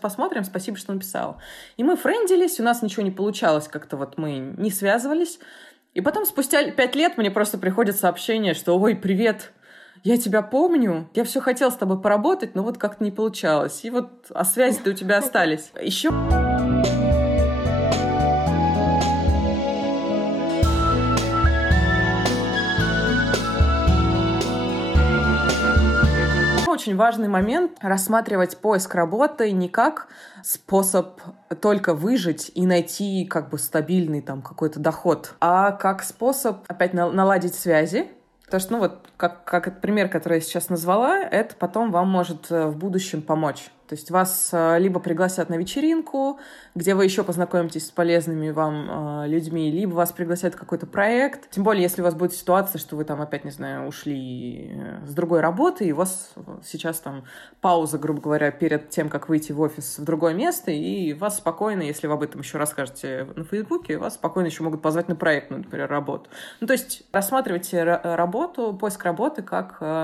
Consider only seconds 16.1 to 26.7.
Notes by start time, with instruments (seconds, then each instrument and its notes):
Already playing: picked electric bass A1, twelve-string acoustic guitar A2 A3 C#4 E4, string machine A3 C#4 E4 C#5 F#5
16.28 picked electric bass B1, twelve-string acoustic guitar B2, string machine A3 D4 F#4 B4 D5, soft synth lead F#5, kick, closed hi-hat
16.57 twelve-string acoustic guitar A3, soft synth lead E5, closed hi-hat
16.70 picked electric bass B1
16.84 picked electric bass B1, twelve-string acoustic guitar D4, soft synth lead D5, snare, closed hi-hat
17.11 twelve-string acoustic guitar F#4, kick, closed hi-hat
17.38 twelve-string acoustic guitar D4, soft synth lead D5, kick, closed hi-hat
17.65 picked electric bass F#1, twelve-string acoustic guitar F#4, soft synth lead E5, closed hi-hat
17.92 twelve-string acoustic guitar A3, soft synth lead F#5, snare, closed hi-hat
18.19 picked electric bass D2, twelve-string acoustic guitar D4, closed hi-hat
18.45 picked electric bass E2, twelve-string acoustic guitar E2, string machine G#3 C#4 E4 C#5, soft synth lead G#5, closed hi-hat
18.74 twelve-string acoustic guitar G#3, closed hi-hat
18.87 picked electric bass E2
19.00 picked electric bass E2, twelve-string acoustic guitar C#4, snare, closed hi-hat
19.28 twelve-string acoustic guitar E4, kick, closed hi-hat
19.54 twelve-string acoustic guitar C#4
19.82 twelve-string acoustic guitar E4
20.08 twelve-string acoustic guitar G#3
20.35 twelve-string acoustic guitar B3
20.49 twelve-string acoustic guitar C#4
20.62 picked electric bass A1, twelve-string acoustic guitar A2, string machine A4 C#5 F#5 B5, soft synth lead E6, kick, crash
20.90 twelve-string acoustic guitar B3, ride
21.17 twelve-string acoustic guitar C#4, snare, ride, tambourine
21.44 twelve-string acoustic guitar E4, soft synth lead G#6, kick, ride
21.71 picked electric bass A1, twelve-string acoustic guitar F#3, soft synth lead A6, kick, ride
21.98 twelve-string acoustic guitar C#4, ride
22.24 twelve-string acoustic guitar B3, snare, ride, tambourine
22.52 twelve-string acoustic guitar C#4, soft synth lead G#6, ride
22.78 picked electric bass A1, twelve-string acoustic guitar A2, soft synth lead F#6, ride
23.06 twelve-string acoustic guitar B3, ride
23.33 twelve-string acoustic guitar C#4, soft synth lead E6, snare, ride, tambourine
23.60 twelve-string acoustic guitar E4, kick, ride
23.87 picked electric bass A1, twelve-string acoustic guitar F#3, kick, ride
24.14 twelve-string acoustic guitar C#4, ride
24.41 twelve-string acoustic guitar B3, snare, ride, tambourine
24.68 twelve-string acoustic guitar C#4, ride
24.95 picked electric bass D2, clean electric guitar D3 A3 D4 F4, twelve-string acoustic guitar D3, string machine D5 F5, soft synth lead F6, kick, ride
24.99 clean electric guitar B4
25.23 twelve-string acoustic guitar A3, ride
25.48 clean electric guitar A3 D4, twelve-string acoustic guitar B3, snare, ride, tambourine
25.52 clean electric guitar F4 B4
25.76 twelve-string acoustic guitar A4, kick, ride
25.99 clean electric guitar A3
26.03 picked electric bass D2, twelve-string acoustic guitar F3, clean electric guitar D4, soft synth lead A6, kick, ride
26.08 clean electric guitar F4
26.12 clean electric guitar B4
26.30 twelve-string acoustic guitar B3, ride
26.57 twelve-string acoustic guitar A3, snare, ride, tambourine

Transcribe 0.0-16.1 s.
посмотрим, спасибо, что написал. И мы френдились, у нас ничего не получалось, как-то вот мы не связывались. И потом, спустя пять лет, мне просто приходит сообщение, что, ой, привет, я тебя помню, я все хотел с тобой поработать, но вот как-то не получалось. И вот, а связи-то у тебя остались. Еще